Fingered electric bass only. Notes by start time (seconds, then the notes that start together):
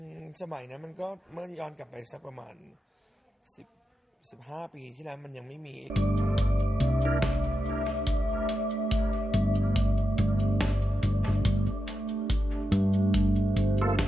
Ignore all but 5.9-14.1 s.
5.96 G1
6.80 C2
9.34 G1
10.18 G1
11.03 G1
11.28 G1
11.45 G1
12.72 G2
13.56 G1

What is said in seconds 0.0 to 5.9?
มสมัยนั้นมันก็เมื่อย้อนกลับไปสักประมาณสิบสิบห้าปีที่แล้วมันยังไม่มี